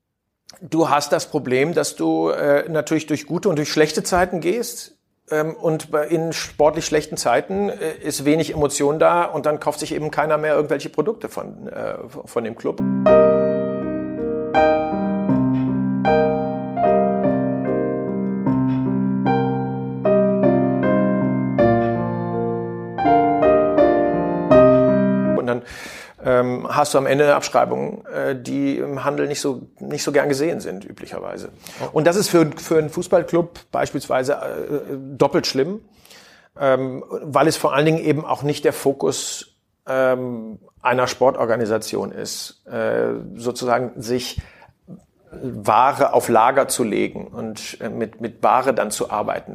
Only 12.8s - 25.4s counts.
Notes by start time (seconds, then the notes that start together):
Already playing: C3 G3
13.06 A#3 G4 A#4 D#5
13.82 D#4
14.18 A#3
14.54 D#4 A#4 D#5 G5
14.92 G3
15.29 C3
15.68 G3
16.05 A#3 A#4 D#5 G5
16.77 F5
16.83 G3 G4 A#4 D#5
17.23 C3 D5
17.65 A#3 D#4 G4 C5
18.07 G3
18.46 C3
18.86 G3
19.25 C3 A#4 G5
20.04 G3 G4 D#5
20.43 C3 F4 D5
20.83 G3 D#4 C5
21.21 C3
21.58 A#2 F4 D5
21.95 F3
22.33 A#3
22.98 G5
23.05 D3 A#4 F5
23.41 A#3 G4 D#5
23.77 D4 F4 D5
24.13 F3
24.50 C3 G4 D#5
24.88 G3
25.25 D#4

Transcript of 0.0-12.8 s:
du hast das Problem, dass du äh, natürlich durch gute und durch schlechte Zeiten gehst. Ähm, und in sportlich schlechten Zeiten äh, ist wenig Emotion da und dann kauft sich eben keiner mehr irgendwelche Produkte von, äh, von dem Club.